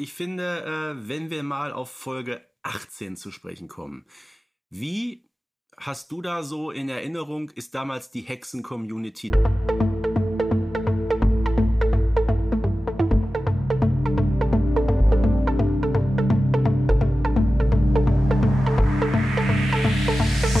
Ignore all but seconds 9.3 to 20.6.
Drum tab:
T2 |-o--o--o--o--o--|o--o--o--o--o--o|o--o--o--o--o--o|--o--o--o--o--o-|

T2 |-o--o--o--o--o--|o--o--o--o--o--o|